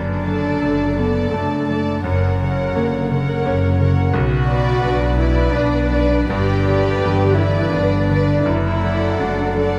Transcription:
Already playing: F#1 F#2 B3 D4
0.25 F#3 A4 D5 A5
0.61 F#1 G3 A3 D4 A4
0.97 F#3 B3 A4 D5 A5
1.32 F#1 A3 D4 A4
1.67 F#3 A4 D5 A5
2.03 F#1 F#2 F#3 A#4 C#5 F#5
2.40 C#3 A#4 C#5 F#5
2.75 F#1 D3 A#3 C#4 C#5
3.10 C#3 A#4 C#5 F#5
3.45 F#1 A#3 C#4 C#5
3.80 C#3 A#4 C#5 F#5
4.14 B1 B2 F#4
4.49 F#3 B4 D5
4.82 B1 G3 B3 D4 B4
5.19 F#3 E4 B4 D5
5.55 B1 B3 D4 B4
5.93 F#3 B4 D5
6.30 G1 G2 G4 B4 D5
6.67 D3 B4 D5
7.03 G1 E3 B3 D4 B4
7.37 D3 E4 B4 D5
7.73 G1 B3 D4 B4
8.10 D3 B4 D5
8.45 F#1 F#2 E4
8.83 F#3 A4 D5 F#5
9.19 F#1 G3 A3 D4 F#4
9.56 F#3 A4 D5 F#5

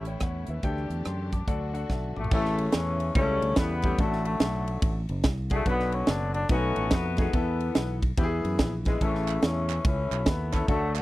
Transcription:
Already playing: A1 A2 E3 A3 C#4 E4
0.05 C#5 G5, closed hi-hat
0.20 E2 C#5 F#5, kick, cross-stick, closed hi-hat
0.47 D#2 B4 E5, closed hi-hat
0.63 D2 D3 D4 G4 A4 G5, kick, closed hi-hat
0.77 cross-stick
0.90 E2, closed hi-hat
1.05 F#2 G5 C6, cross-stick, closed hi-hat
1.32 A5 D6, kick, closed hi-hat
1.48 D2 D3 F#3 D4 F#4 A4 F#5, kick, closed hi-hat
1.73 D4 F#4 A4 F#5, closed hi-hat
1.90 B1 E5 A5, kick, snare
2.16 A#1 A3 A5 D6, mid tom
2.24 floor tom
2.31 A1 A2 C#3 E3 A3 C#4 E4 A4, kick, crash
2.45 snare
2.58 ride
2.72 E2 E3 A3 C#4, snare, ride
3.00 ride
3.15 C#2 C#3 E3 G3 A3 C#4 E4 G4, kick, ride
3.22 A4
3.42 D2, ride
3.56 E2 E3 G3 B3, kick, snare, ride
3.82 G3 A3 C#4 E4 G4, kick, ride
3.98 A1 A2 D3 F#3 A3 D4 F#4 A4, kick, ride
4.13 snare
4.25 D3 F#3 A3, ride
4.40 B1, snare, ride
4.68 ride
4.82 A1, kick, ride
5.09 F#1, ride
5.23 C2, kick, snare, ride
5.50 A3 D4 F#4 G#4, kick, ride
5.66 B1 B2 D3 F#3 B3 D4 F#4 B4, kick, ride
5.79 snare
5.92 C#4, ride
6.07 F#1 D4, snare, ride
6.34 D4, ride
6.49 B1 B2 A3 B3 C#4 D#4 F#4 B4, kick, ride
6.76 A1, ride
6.91 F2 B3, kick, snare, ride
7.17 E3 A3 B3 D#4 F#4 G#4, kick, snare, ride
7.33 E2 E3 B3 E4 A4, kick, ride
7.60 ride
7.75 B1, snare, ride
8.03 kick, ride
8.18 E2 E3 B3 E4 G4, kick, ride
8.24 G#4
8.45 F#2, ride
8.59 A#1, kick, snare, ride
8.85 G#3 B3 E4 G#4, kick, snare, ride
9.01 A1 A2 C#3 E3 A3 C#4 E4 A4, kick, ride
9.15 snare
9.28 clap, ride
9.42 E2 E3 A3 C#4, snare, ride
9.70 clap, ride
9.85 C#2 A3 C#4 E4, kick, ride
10.11 B1, clap, ride
10.26 D#2 B3, kick, snare, ride
10.52 C#4 E4 A4, kick, snare, clap, ride
10.67 D2 D3 F#3 A3 D4 F#4 A4, kick, ride
10.94 D3 F#3 A3, clap, ride

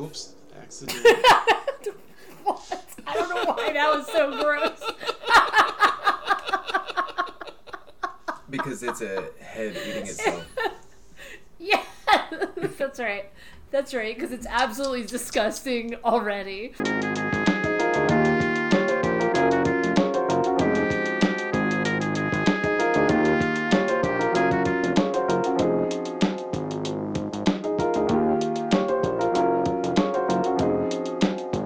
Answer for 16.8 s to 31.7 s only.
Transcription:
Already playing: G#1 F3 G#3 C4 D#4
16.84 A#4, closed hi-hat
17.01 G#4, closed hi-hat
17.15 G#4, closed hi-hat
17.32 G#1, kick, closed hi-hat
17.46 snare, closed hi-hat
17.64 D#4 G#4, kick, closed hi-hat
17.79 F4 A#4, closed hi-hat
17.94 D2 D#4 G#4, closed hi-hat
18.07 D#2 D#3 A#3 F4, kick, closed hi-hat
18.12 F4 G4
18.25 closed hi-hat
18.40 kick, closed hi-hat
18.56 closed hi-hat
18.71 G4 C#5, snare, closed hi-hat
18.88 G4 C5, closed hi-hat
19.03 A#1 G4, kick, closed hi-hat
19.19 F4 A#4, closed hi-hat
19.32 F#1 F#3 C#4 G#4, closed hi-hat
19.36 F4 A#4
19.51 F#4, closed hi-hat
19.65 F4, kick, closed hi-hat
19.83 F1, closed hi-hat
19.96 G#4 C#5, snare, closed hi-hat
20.14 F#4 C5, closed hi-hat
20.28 F#1 F4 A#4, closed hi-hat
20.44 C#4 F#4, closed hi-hat
20.56 F1 F3 C4, kick, closed hi-hat
20.60 G#3 D#4 G4
20.75 closed hi-hat
20.90 kick, closed hi-hat
21.06 closed hi-hat
21.21 snare, closed hi-hat
21.38 closed hi-hat
21.52 G#1 G#4, kick, closed hi-hat
21.71 closed hi-hat
21.85 A#4, closed hi-hat
22.00 G#4, closed hi-hat
22.15 G#4, closed hi-hat
22.33 G#1, kick, closed hi-hat
22.46 snare, closed hi-hat
22.64 D#4 G#4, kick, closed hi-hat
22.79 F4 A#4, closed hi-hat
22.94 D2 D#4 G#4, closed hi-hat
23.07 D#2 D#3 A#3 F4, kick, closed hi-hat
23.12 F4 G4
23.25 closed hi-hat
23.40 kick, closed hi-hat
23.55 closed hi-hat
23.71 G4 C#5, snare, closed hi-hat
23.88 G4 C5, closed hi-hat
24.03 A#1 G4, kick, closed hi-hat
24.19 F4 A#4, closed hi-hat
24.31 F#1 F#3 C#4, closed hi-hat
24.36 F4 G#4 A#4
24.51 F#4, kick, closed hi-hat
24.65 F4, kick, closed hi-hat
24.83 F1, closed hi-hat
24.96 G#4 C#5, snare, closed hi-hat
25.14 F#4 C5, closed hi-hat
25.28 F#1 F4 A#4, closed hi-hat
25.44 C#4 F#4, closed hi-hat
25.55 F3 C4, closed hi-hat
25.59 F1 D#4 G#4, kick
25.91 closed hi-hat
26.05 closed hi-hat
26.21 snare, closed hi-hat
26.38 closed hi-hat
26.53 G#1, kick, closed hi-hat
26.71 closed hi-hat
26.85 closed hi-hat
27.15 kick, closed hi-hat
27.33 G#1, closed hi-hat
27.46 snare, closed hi-hat
27.64 D#4 G#4, closed hi-hat
27.79 F4 A#4, kick, closed hi-hat
27.94 D2 D#4 G#4, closed hi-hat
28.07 D#2 D#3 A#3, kick, closed hi-hat
28.11 F4 G4
28.41 closed hi-hat
28.55 closed hi-hat
28.71 G4 C#5, snare, closed hi-hat
28.88 G4 C5, closed hi-hat
29.03 A#1, kick, closed hi-hat
29.19 F4 A#4, closed hi-hat
29.31 F#1 F#3 C#4, closed hi-hat
29.36 F4 A#4
29.65 kick, closed hi-hat
29.83 F1, closed hi-hat
29.96 G#4 C#5, snare, closed hi-hat
30.14 F#4 C5, closed hi-hat
30.28 F#1 F4 A#4, closed hi-hat
30.44 C#4 F#4, closed hi-hat
30.56 F1 F3 C4, kick, closed hi-hat
30.60 D#4 G#4
30.91 closed hi-hat
31.06 closed hi-hat
31.21 snare, closed hi-hat
31.38 closed hi-hat
31.53 G#1, kick, closed hi-hat

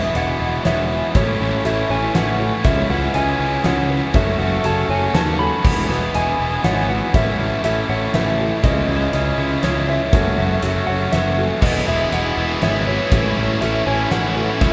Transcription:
Already playing: E3 G#3 B3 E4 F#4 B4 E5 G#5
0.14 E1 E3 G#3 B3 E4 D#5 F#5, closed hi-hat
0.40 E1 G#3 B3 E4
0.64 E1 E3 G#3 B3 E4 C#5 E5, snare, closed hi-hat
0.91 B4
1.14 A1 A2 E3 A3 C#4 E4 A4 B4 C#5, kick, closed hi-hat
1.40 A1 A3 C#4 E4
1.64 A1 E3 A3 C#4 E4 A4 E5, closed hi-hat
1.90 A1 A3 C#4 E4 C#5 G#5
2.14 A1 A2 E3 A3 C#4 E4 B4 F#5, snare, closed hi-hat
2.40 A4
2.64 C#2 C#3 G#3 C#4 E4 D#5 E5, kick, closed hi-hat
2.90 C#2 G#3 C#4 E4 B4 F#5
3.14 C#2 C#3 G#3 C#4 D#5 G#5, closed hi-hat
3.18 E4
3.39 C#2 C#4 E4
3.44 G#3
3.64 C#2 C#3 G#3 C#4 E4 C#5 F#5, snare, closed hi-hat
3.90 B4
4.14 F#1 F#3 A3 C#4 F#4 A4 E5 G#5, kick, closed hi-hat
4.39 F#1 A3 C#4 F#4
4.63 F#1 F#3 A3 C#4 F#4 A4 A5, closed hi-hat
4.88 F#1 A3 C#4 F#4 C#5 G#5
5.14 D#2 F#3 A3 C#4 F#4 B4 A5, snare, closed hi-hat
5.39 A4 B5
5.64 E1 E3 G#3 B3 E4 F#4 D#5, kick, crash
5.88 E1 G#3 B3 E4 B4
6.14 E1 E3 G#3 B3 E4 D#5 G#5, closed hi-hat
6.38 E1 G#3 B3 E4
6.63 G#1 E3 G#3 B3 E4 C#5 F#5, snare, closed hi-hat
6.89 B4 F#5
7.13 A1 A2 E3 A3 C#4 E4 A4 B4 C#5 E5, kick, closed hi-hat
7.38 A1 A3 C#4 E4
7.63 A1 E3 A3 C#4 E4 A4 E5, closed hi-hat
7.88 A1 A3 C#4 E4 C#5 F#5
8.13 A1 A2 E3 A3 C#4 E4 B4 E5, snare, closed hi-hat
8.40 A4
8.63 C#2 C#3 G#3 C#4 E4 D#5, kick, closed hi-hat
8.88 C#2 G#3 C#4 E4 B4
9.13 C#2 C#3 G#3 C#4 E4 D#5, closed hi-hat
9.37 C#2 G#3 C#4 E4
9.62 C#2 C#3 G#3 C#4 E4 C#5, snare, closed hi-hat
9.89 B4 E5
10.12 F#1 F#3 A3 C#4 F#4 A4 E5 G#5, kick, closed hi-hat
10.37 F#1 A3 C#4 F#4
10.62 F#1 F#3 A3 C#4 F#4 A4, closed hi-hat
10.87 F#1 A3 C#4 F#4 C#5 F#5
11.12 F#1 F#3 A3 C#4 F#4 B4 E5, snare, closed hi-hat
11.38 A4
11.61 E1 E3 G#3 B3 E4 F#4 D#5, kick, crash
11.86 E1 G#3 B3 E4 B4 E5
12.11 E1 E3 G#3 B3 E4 D#5 F#5, closed hi-hat
12.36 E1 G#3 B3 E4
12.61 G#1 E3 G#3 B3 E4 C#5 E5, snare, closed hi-hat
12.86 G#3 B3 E4 B4 C#5
13.11 A1 A2 E3 A3 C#4 E4 A4 B4 C#5 G#5, kick, closed hi-hat
13.36 A1 A3 C#4 E4
13.61 A1 E3 A3 C#4 E4 A4 E5, closed hi-hat
13.85 A1 A3 C#4 E4 C#5 G#5
14.11 A1 A2 E3 A3 C#4 E4 B4 F#5, snare, closed hi-hat
14.36 A3 C#4 E4 A4
14.60 C#2 C#3 G#3 C#4 E4 B4 D#5 E5, kick, closed hi-hat

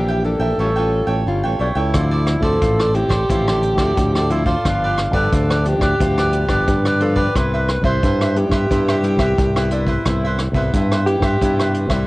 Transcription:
Already playing: A#1 E3 A#3 D4 G4
0.08 A#4 E5 G5
0.24 A#3 D4 G4 A4, muted cavaquinho stroke
0.39 A#1 A#4 E5 G5
0.58 A1 A2 G3 C#4 E4 F4 A4 C#5 G5
0.76 G3 C#4 F4 A4 C#5 G5
1.07 A1 A4 C#5 G5
1.26 G1 G3 C#4 F4
1.44 A1 A4 C#5 G5
1.59 B1 D4 E4 A4 C#5 G5
1.75 C#2 E4 A4 C#5 G5
1.94 D2 D3 F3 C4 E4 F4 A4 C5 D5, kick, cross-stick, closed hi-hat
2.11 A4 C5 D5
2.26 muted cavaquinho stroke, cross-stick, closed hi-hat
2.41 D2 F3 C4 E4 A4 C5 D5, kick
2.61 A1 A2 F4 A4 C5 D5, kick, closed hi-hat
2.79 A4 C5 D5, cross-stick
2.94 F3 C4 E4 G4, muted cavaquinho stroke, closed hi-hat
3.08 A1 A4 C5 D5, kick, cross-stick, closed hi-hat
3.29 A1 D3 F3 C4 E4 F4 A4 C5 D5, kick, closed hi-hat
3.48 A4 C5 D5, cross-stick, closed hi-hat
3.63 closed hi-hat
3.76 D2 F3 C4 E4 A4 C5 D5, kick, cross-stick, closed hi-hat
3.97 D2 A2, kick, closed hi-hat
4.15 A4 C5 D5, cross-stick
4.30 F3 C4 E4 F4 A4 C5 D5, closed hi-hat
4.46 F4 A4 C5 D5, kick
4.65 G1 G2 F3 B3 D4 F4 G4 B4 D5, kick, cross-stick, closed hi-hat
4.84 G4 B4 D5
4.98 muted cavaquinho stroke, cross-stick, closed hi-hat
5.11 G1 F3 B3 D4 A4 B4 D5, kick, closed hi-hat
5.15 G4
5.32 D2 D3 F4 G4 B4 D5, kick, closed hi-hat
5.50 G4 B4 D5, cross-stick, closed hi-hat
5.60 A4
5.65 F3 B3 D4 G4, muted cavaquinho stroke, closed hi-hat
5.78 D2 B4 D5, kick, cross-stick
5.83 G4
5.99 D2 G2 F3 B3 D4 F4 G4 B4 D5, kick, closed hi-hat
6.18 G4 B4 D5, cross-stick
6.33 closed hi-hat
6.47 G1 F3 B3 D4 B4 D5, kick, cross-stick, closed hi-hat
6.51 G4
6.67 G2 D3, kick, closed hi-hat
6.85 G4 B4 D5, cross-stick
7.00 F3 B3 D4 F4 G4 A4 B4 D5, closed hi-hat
7.16 G4 B4 D5, kick
7.35 C2 C3 G3 B3 E4 B4 C5 E5, kick, cross-stick, closed hi-hat
7.54 B4 C5 E5
7.69 muted cavaquinho stroke, cross-stick, closed hi-hat
7.82 C2 G3 E4 C5 E5, kick
7.86 B4
8.03 G2 E4 B4 C5 E5, kick, closed hi-hat
8.21 B4 C5 E5, cross-stick
8.36 G3 B3 E4 G4, muted cavaquinho stroke, closed hi-hat
8.49 G2 C5 E5, kick, cross-stick, closed hi-hat
8.53 B4
8.70 G2 C3 G3 B3 E4 B4 C5 E5, kick, closed hi-hat
8.88 B4 C5 E5, cross-stick, closed hi-hat
9.03 G3 B3 E4, closed hi-hat
9.17 C2 C5 E5, kick, cross-stick, closed hi-hat
9.21 B4
9.38 C2 G2, kick, closed hi-hat
9.56 G3 B3 E4 B4 C5 E5, cross-stick
9.71 D4 E4 B4 C5 E5, closed hi-hat
9.87 E4 B4 C5 E5, kick
10.06 C2 C3 G3 B3 E4 B4 C5 E5, kick, cross-stick, closed hi-hat
10.25 B4 C5 E5
10.38 muted cavaquinho stroke, cross-stick, closed hi-hat
10.52 C2 G3 B3 E5, kick, closed hi-hat
10.56 E4 B4 C5
10.73 G2 E4 B4 C5 E5, kick, closed hi-hat
10.92 B4 C5 E5, cross-stick, closed hi-hat
11.06 G3 B3 E4 G4, muted cavaquinho stroke, closed hi-hat
11.20 G2 E5, kick, cross-stick
11.24 B4 C5
11.41 G2 C3 G3 B3 E4 B4 C5 E5, kick, closed hi-hat
11.59 B4 C5 E5, cross-stick
11.74 closed hi-hat
11.87 C2 G3 E4 B4 C5 E5, kick, cross-stick, closed hi-hat

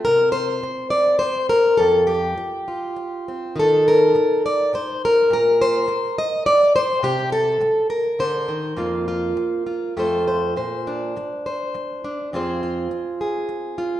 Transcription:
Already playing: C4
0.05 C3 A#4
0.32 C5
0.63 muted steel-string acoustic guitar stroke
0.90 D5
1.19 C5, muted steel-string acoustic guitar stroke
1.49 A#4
1.77 F2 A4
2.07 G4
2.37 muted steel-string acoustic guitar stroke
2.68 F4
2.96 muted steel-string acoustic guitar stroke
3.28 C4
3.56 D#3 D#4 A4
3.88 A#4
4.15 muted steel-string acoustic guitar stroke
4.46 D5
4.73 C5, muted steel-string acoustic guitar stroke
5.05 A#4
5.30 A#2 A#4
5.62 C5
5.88 muted steel-string acoustic guitar stroke
6.18 D#5
6.46 D5, muted steel-string acoustic guitar stroke
6.76 C5
7.03 C3 G4
7.32 A4
7.61 muted steel-string acoustic guitar stroke
7.90 A#4
8.19 D3 C5
8.48 D#3
8.77 F2 A#3 F4
9.08 F4
9.37 muted steel-string acoustic guitar stroke
9.67 F4
9.97 F2 A3 F4 A4 C5
10.28 C5
10.56 A#2 C5
10.87 D4
11.16 muted steel-string acoustic guitar stroke
11.46 C5
11.74 muted steel-string acoustic guitar stroke
12.04 D4
12.33 F2 C4 F4 G#4 C5
12.63 F4
12.91 muted steel-string acoustic guitar stroke
13.21 G#4
13.49 muted steel-string acoustic guitar stroke
13.78 F4

